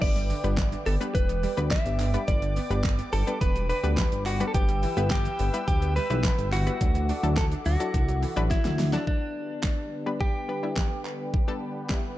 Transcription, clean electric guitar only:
0.02 D5
0.86 A4
1.15 B4
1.71 E5
2.28 D5
3.13 A4
3.41 B4
3.69 B4
4.26 F#4
4.48 A4
4.54 G4
5.11 G4
5.68 G4
5.96 B4
6.53 F#4
7.38 A4
7.66 F#4
8.51 E4
8.93 D4
9.07 D4
10.21 G4

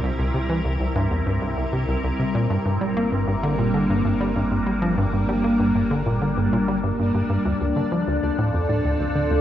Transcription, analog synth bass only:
0.03 C2
0.19 C2
0.34 C3
0.50 E3
0.65 C2
0.80 C2
0.96 G2
1.11 E2
1.27 G2
1.42 C2
1.57 C2
1.73 C3
1.88 C2
2.04 C2
2.19 C3
2.35 A#2
2.50 G2
2.65 G2
2.81 G3
2.97 A#3
3.12 G2
3.27 G2
3.43 D3
3.58 A#2
3.74 D3
3.90 G2
4.05 G2
4.20 G3
4.36 G2
4.51 G2
4.67 G3
4.82 F3
4.98 G2
5.13 G2
5.29 G3
5.44 A#3
5.60 G2
5.75 G2
5.91 D3
6.06 A#2
6.21 D3
6.37 G2
6.53 A#2
6.68 G3
6.83 G2
6.99 G2
7.14 G2
7.30 G2
7.45 D2
7.61 D2
7.76 D3
7.92 F3
8.07 D2
8.23 D2
8.38 A2
8.54 F2
8.69 A2
8.84 D2
9.00 D2
9.15 D3
9.31 D2

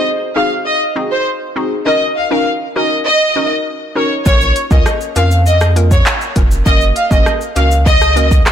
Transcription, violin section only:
0.36 F5
0.66 D#5
1.11 C5
1.86 D#5
2.16 F5
2.31 F5
2.76 D#5
3.06 D#5
3.96 C#5
4.26 C#5
4.71 D#5
5.16 F5
5.46 D#5
5.91 C#5
6.66 D#5
6.96 F5
7.11 D#5
7.56 F5
7.86 D#5

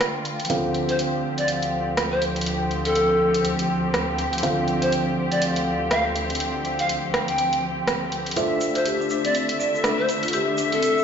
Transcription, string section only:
Already playing: D3 A3 F4
0.50 D2 F3 C4 G4
8.36 D3 A3 E5

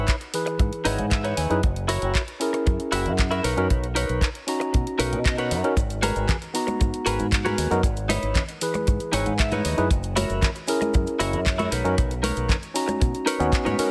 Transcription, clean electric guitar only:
Already playing: D#4 E4 B4 C#5
0.46 muted clean electric guitar stroke
0.59 muted clean electric guitar stroke
0.85 D#4 E4 B4 C#5 D#5
1.11 E5
1.24 D#4 E4 B4 C#5
1.37 G#5
1.88 E4 F#4 A#4 C#5
2.53 muted clean electric guitar stroke
2.66 muted clean electric guitar stroke
2.92 E4 F#4 A#4 E5
3.31 E4 F#4 A#4 E5
3.43 D#4 A#4 B4 C#5
3.95 D#4 A#4 B4 C#5
4.60 muted clean electric guitar stroke
4.73 muted clean electric guitar stroke
4.99 D#4 A#4 B4 C#5
5.25 D#5
5.38 D#4 A#4 B4 C#5 F#5
6.02 F#4 G#4 A#4 B4
6.67 muted clean electric guitar stroke
6.80 muted clean electric guitar stroke
7.06 F#4 G#4 A#4 B4
7.45 F#4 G#4 A#4 B4
8.09 D#4 E4 B4 C#5
8.74 muted clean electric guitar stroke
8.87 muted clean electric guitar stroke
9.13 D#4 E4 B4 C#5 G#5
9.39 E5
9.52 D#4 E4 B4 C#5
9.65 D#5
10.16 E4 F#4 A#4 C#5
10.81 muted clean electric guitar stroke
10.94 muted clean electric guitar stroke
11.20 E4 F#4 A#4 C#5
11.58 E4 F#4 A#4 C#5
11.71 D#4 A#4 B4 C#5
12.23 D#4 A#4 B4 C#5
12.88 muted clean electric guitar stroke
13.01 muted clean electric guitar stroke
13.26 D#4 A#4 B4 C#5
13.65 D#4 A#4 B4 C#5

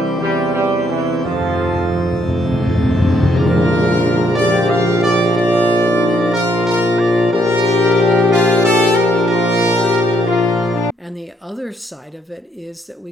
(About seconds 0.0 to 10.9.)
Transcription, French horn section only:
Already playing: E3
0.19 E3
0.54 E3
0.90 C3
1.25 C3
3.36 D4
4.36 G4
5.35 F4
5.85 D#4
6.34 F4
7.33 G4
9.29 F4
9.77 G4
10.27 F4
10.75 D4

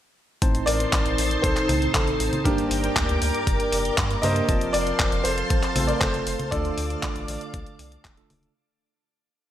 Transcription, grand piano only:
0.66 A#4 D5
1.42 A4 C5
1.93 D#4 A4
2.44 D4 G4
4.22 C5 D#5
4.73 A#4 D5
5.24 A4 C5
5.87 A#4 D5
6.00 A4 C5
6.51 A4 D5

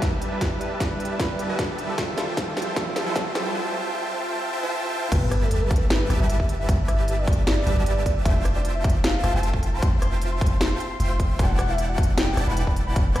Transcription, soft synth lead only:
5.12 B4
5.42 A4
5.61 B4
5.90 B4
6.20 E5
6.59 E5
6.88 E5
7.18 D5
8.26 E5
8.56 D5
8.75 E5
9.04 F5
9.34 A5
9.74 C6
10.02 C6
10.32 C6
11.39 F#5
11.69 E5
11.89 F#5
12.18 G5
12.48 B5
12.87 B5
13.16 B5

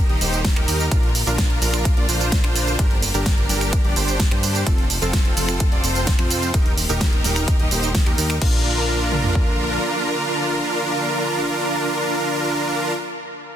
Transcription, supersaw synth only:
0.09 D#4 G4 D#5
0.21 D#4 G4 C5
0.56 D#4 G4 A#4
0.68 D#4 G4 A#4
1.27 D4 F4 A#4
1.62 D4 F4 A#4
1.97 D4 F4 D5
2.09 D4 F4 C5
2.44 D4 F4 C5
2.79 D4 G4 A#4
3.14 D4 G4 A#4
3.49 D4 G4 A#4
3.84 D4 G4 D5
3.96 D4 G4 C5
4.31 D4 G4 C5
4.67 C4 F4 A4
5.02 C4 F4 A4
5.37 C4 F4 A4
5.72 C4 F4 D5
5.84 C4 F4 C5
6.19 C4 F4 C5
6.54 D#4 A#4
6.89 D#4 G4 A#4
7.24 D#4 G4 A#4
7.60 D#4 G4 D#5
7.71 D#4 G4 C5
8.06 D#4 G4 A#4
8.18 D#4 G4 A#4
8.42 D4 F4 A#4

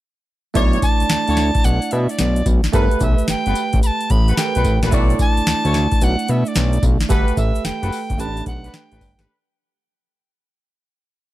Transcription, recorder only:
0.83 A5
1.65 F#5
1.92 E5
2.10 D5
3.02 E5
3.29 G5
3.83 A5 B5
4.11 B5
4.38 G5
5.21 A5
6.04 F#5
6.30 E5
6.48 D5
7.37 E5
7.65 G5
8.20 A5
8.47 F#5
8.75 G5

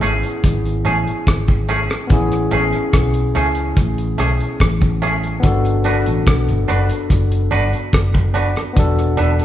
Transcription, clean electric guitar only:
0.01 A3 C#4 G#4
0.85 A3 C#4 G#4
1.48 muted clean electric guitar stroke
1.69 A3 C#4 G#4
2.51 A3 C#4 G#4
3.35 A3 C#4 G#4
4.18 A3 C#4 G#4
4.82 muted clean electric guitar stroke
5.02 A3 C#4 G#4
5.85 D4 F#4 B4
6.68 D4 F#4 B4
7.51 D4 F#4 B4
8.14 muted clean electric guitar stroke
8.34 D4 F#4 B4
9.17 D4 A4 B4

